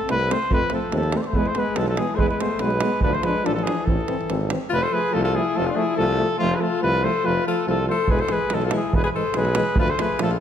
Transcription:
0.07 C2 A3 C4 B4, davul high
0.20 davul high
0.29 A3 C4 C5, davul high
0.50 F2 F3 A3 C4 B4, davul low
0.70 F3 A3 C4, davul high
0.74 A4
0.92 D#2 F3 A3 C4, davul high
0.97 A4
1.03 davul high
1.12 A3 C4, davul high
1.17 C5
1.22 B3 D5, davul high
1.26 A3 C5
1.33 E2 G#3 B3 B4, davul low
1.38 G#3
1.46 C5, davul high
1.51 A3
1.55 G#3 B3 B4, davul high
1.60 G#3
1.75 B1 B3 A4, davul high
1.79 E3 G#3
1.88 F3 A4, davul high
1.97 E3 G#3 B3 G#4, davul high
2.15 G#3 A3 B4 C5, davul low
2.19 E2 B3
2.29 G#3 B4, davul high
2.40 G#3 A3 B3 C5, davul high
2.59 B1 G#3 B3 B4, davul high
2.63 G#3
2.70 davul high
2.81 G#3 B3, davul high
3.01 D2 F3 D4 B4, davul low
3.13 A3 C5, davul high
3.22 F3 G#3 B4, davul high
3.26 D4
3.43 A1 F3 D4 A4, davul high
3.55 F3 A4, davul high
3.63 E3 F3 D4 G#4, davul high
3.85 A1 E3 C4 A4, davul low
4.01 davul high
4.07 E3 C4, davul high
4.21 davul high
4.27 G#1 E3 C4, davul high
4.49 E3 C4, davul high
4.70 F1 F3 A3 F4 B4
4.82 A4 C5
4.91 F3 A3 G#4 B4
5.11 C2 F3 A3 F4 A4
5.23 F4 A4
5.33 F3 A3 E4 G#4
5.55 F1 F3 A3 F4 A4
5.67 F4
5.71 F3 D4
5.75 A3 G#4
5.80 E4
5.95 C2 F3 A3 A4
6.00 F4
6.18 F3 A3
6.38 F1 F3 A3 F4
6.43 C4
6.55 F3 G#4 B4
6.60 A3 F4 A4
6.81 C2 F3 A3 F4 B4
7.02 F3 A3 A4 C5
7.23 F1 F3 A3 F4 B4
7.46 F3 A3 F4 A4
7.66 C2 F3 A3 F4 A4
7.86 F3 A3 C5
7.91 A4
8.08 E1 E3 G#3 G#4 B4, davul low
8.19 A4 C5, davul high
8.29 E3 G#3 G#4 B4, davul high
8.50 B1 E3 G#3 E4 A4, davul high
8.62 F4 A4, davul high
8.71 E3 G#3 E4, davul high
8.77 G#4
8.92 E1 E3 G#3 B4, davul low
8.96 G#4
9.04 G#4 B4, davul high
9.13 E3 G#3 A4 C5
9.34 B1 E3 G#3 G#4 B4, davul high
9.45 davul high
9.55 E3 G#3, davul high
9.76 D2 F3 A3 F4 B4, davul low
9.88 A4 C5, davul high
9.98 F3 A3 G#4 B4, davul high
10.19 A#1 F3 A3 F4 A4, davul high
10.30 F4 A4, davul high

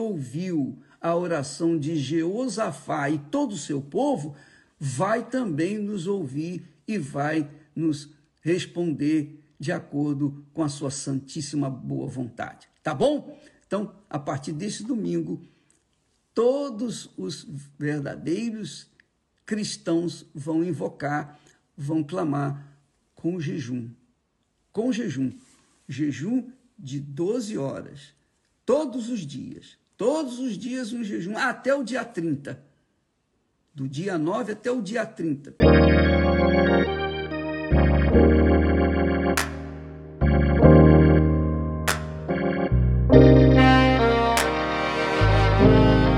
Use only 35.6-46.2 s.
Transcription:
35.60 D#2 D#3 F3 G3 A#3 C#4 D#4 G4 D#5
35.65 A#4
36.05 C#5
36.40 C5
36.45 C#5
36.67 A#4
36.87 G4
37.31 D#4
37.70 D2 F3 G3 C#4
38.10 D#2 D#3 F3 G3 A#3 C#4 D#4
38.14 F#4 A#4
38.20 G4
39.38 clap
40.21 D2 F3 G3 C#4
40.59 D#3 F3 G3 A#3 C#4 D#4
40.63 D#2 C#4 G4 C5
41.89 clap
42.29 F3 G3 C#4
42.72 B1
43.10 C2 C3 C4 D4 D#4 C5 D5 D#5 A#5
43.14 G4 A#4
43.57 C4
43.99 A#3
44.38 A#2 D#3 G3, clap
45.21 G#1
45.59 A1 C3 G3 C4 D#4
45.63 C3 D#3 A3 G4 A4 G5 A5
46.05 A#3

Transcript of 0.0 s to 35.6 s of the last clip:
ouviu a oração de Jeosafá e todo o seu povo vai também nos ouvir e vai nos responder de acordo com a sua santíssima boa vontade. Tá bom? Então, a partir desse domingo, todos os verdadeiros cristãos vão invocar, vão clamar com jejum. Com jejum. Jejum de 12 horas. Todos os dias. Todos os dias um jejum, até o dia 30. Do dia 9 até o dia 30.